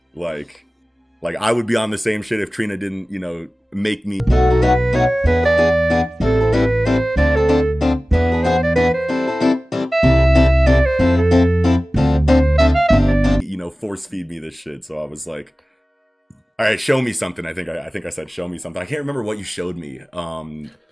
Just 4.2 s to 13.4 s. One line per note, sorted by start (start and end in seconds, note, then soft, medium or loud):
4.27 5.04 B1 medium
4.27 4.48 B2 medium
4.27 4.48 F#3 medium
4.31 4.48 A3 medium
4.31 4.48 D#4 medium
4.31 4.48 F#4 medium
4.31 4.64 A4 medium
4.50 4.61 A3 soft
4.50 4.61 D#4 soft
4.50 4.61 F#4 soft
4.62 4.72 B2 medium
4.62 4.72 F#3 medium
4.62 4.72 A3 medium
4.62 4.72 D#4 medium
4.62 4.73 F#4 medium
4.62 4.97 B4 medium
4.93 5.03 B2 medium
4.93 5.03 F#3 medium
4.93 5.03 A3 medium
4.93 5.04 D#4 medium
4.93 5.04 F#4 medium
4.93 5.26 C#5 medium
5.24 6.01 E2 medium
5.24 5.43 E3 medium
5.24 5.43 B3 medium
5.24 5.43 D4 medium
5.24 5.42 G#4 medium
5.24 5.43 B4 medium
5.43 5.57 B3 soft
5.43 5.57 D4 soft
5.43 5.56 G#4 soft
5.43 6.04 D5 loud
5.58 5.68 E3 medium
5.58 5.68 B3 medium
5.58 5.68 D4 medium
5.58 5.68 G#4 medium
5.90 6.00 E3 medium
5.90 6.00 B3 medium
5.90 6.00 D4 medium
5.90 6.00 G#4 medium
6.20 6.97 A1 medium
6.20 6.39 E3 medium
6.20 6.39 G3 medium
6.20 6.39 C4 medium
6.20 6.39 E4 medium
6.20 6.54 A4 medium
6.20 6.39 A4 medium
6.40 6.52 C4 soft
6.40 6.53 E4 soft
6.40 6.52 A4 soft
6.52 6.63 E3 medium
6.52 6.63 G3 medium
6.52 6.64 C4 medium
6.52 6.64 E4 medium
6.52 6.64 A4 medium
6.52 6.87 B4 medium
6.85 6.95 E3 medium
6.85 6.96 G3 medium
6.85 6.96 C4 medium
6.85 6.96 E4 medium
6.85 6.96 A4 medium
6.85 7.17 C5 medium
7.16 7.93 D2 medium
7.16 7.35 D3 medium
7.16 7.35 F3 medium
7.16 7.35 C4 medium
7.16 7.35 D4 medium
7.16 7.35 A4 medium
7.16 7.37 D5 medium
7.36 7.48 C4 soft
7.36 7.48 D4 soft
7.36 7.71 A4 medium
7.36 7.48 A4 medium
7.49 7.59 D3 medium
7.49 7.59 F3 medium
7.49 7.59 C4 medium
7.49 7.59 D4 medium
7.49 7.59 A4 medium
7.81 7.91 D3 medium
7.81 7.91 F3 medium
7.81 7.91 C4 medium
7.81 7.91 D4 medium
7.81 7.92 A4 medium
8.11 8.88 E2 medium
8.11 8.30 E3 medium
8.11 8.30 B3 medium
8.11 8.31 D4 medium
8.11 8.31 G#4 medium
8.11 8.45 B4 medium
8.32 8.44 B3 soft
8.32 8.44 D4 soft
8.32 8.44 G#4 soft
8.43 8.55 E3 medium
8.43 8.55 B3 medium
8.43 8.55 D4 medium
8.43 8.56 G#4 medium
8.43 8.62 C5 medium
8.63 8.75 D5 medium
8.75 8.87 E3 medium
8.75 8.87 B3 medium
8.75 8.87 D4 medium
8.75 8.87 G#4 medium
8.75 8.93 B4 medium
8.94 9.67 C5 medium
9.08 9.26 E3 medium
9.08 9.26 G3 medium
9.08 9.27 C4 medium
9.08 9.27 E4 medium
9.08 9.26 A4 medium
9.27 9.40 C4 soft
9.27 9.40 E4 soft
9.27 9.40 A4 soft
9.40 9.51 E3 medium
9.40 9.51 G3 medium
9.40 9.51 C4 medium
9.40 9.51 E4 medium
9.40 9.51 A4 loud
9.72 9.82 E3 medium
9.72 9.82 G3 medium
9.72 9.83 C4 medium
9.72 9.83 E4 medium
9.72 9.83 A4 medium
9.92 10.68 E5 medium
10.03 10.80 C2 medium
10.03 10.23 C3 medium
10.03 10.23 E3 medium
10.03 10.23 G3 medium
10.03 10.23 C4 medium
10.03 10.23 E4 medium
10.03 10.23 A4 medium
10.35 10.46 C3 medium
10.35 10.46 E3 medium
10.35 10.46 G3 medium
10.35 10.46 C4 medium
10.35 10.46 E4 medium
10.35 10.46 A4 loud
10.66 10.77 C3 medium
10.66 10.78 E3 medium
10.66 10.78 G3 medium
10.66 10.78 C4 medium
10.66 10.78 E4 medium
10.66 10.78 A4 medium
10.66 10.87 D5 medium
10.86 11.17 C5 loud
10.99 11.75 F2 medium
10.99 11.19 F3 medium
10.99 11.19 C4 medium
10.99 11.20 E4 medium
10.99 11.20 A4 medium
11.17 11.77 A4 medium
11.31 11.42 F3 medium
11.31 11.42 C4 medium
11.31 11.42 E4 medium
11.31 11.42 A4 medium
11.64 11.74 F3 medium
11.64 11.74 C4 medium
11.64 11.74 E4 medium
11.64 11.75 A4 medium
11.94 12.71 D2 medium
11.94 12.15 D3 medium
11.94 12.15 F3 medium
11.94 12.16 C4 medium
11.94 12.16 D4 medium
11.94 12.16 A4 medium
12.28 12.38 D3 loud
12.28 12.38 F3 medium
12.28 12.38 C4 medium
12.28 12.38 D4 medium
12.28 12.38 A4 loud
12.28 12.57 C5 medium
12.58 12.69 D3 medium
12.58 12.70 F3 medium
12.58 12.70 C4 medium
12.58 12.70 D4 medium
12.58 12.70 A4 medium
12.58 12.67 E5 loud
12.75 12.88 F5 loud
12.89 13.40 G1 medium
12.89 13.11 C3 medium
12.89 13.11 F3 medium
12.89 13.11 C4 medium
12.89 12.97 E5 loud
12.93 13.11 D4 medium
12.93 13.11 G4 medium
13.08 13.38 D5 medium
13.24 13.34 C3 medium
13.24 13.34 F3 medium
13.24 13.34 C4 medium
13.24 13.34 D4 medium
13.24 13.34 G4 medium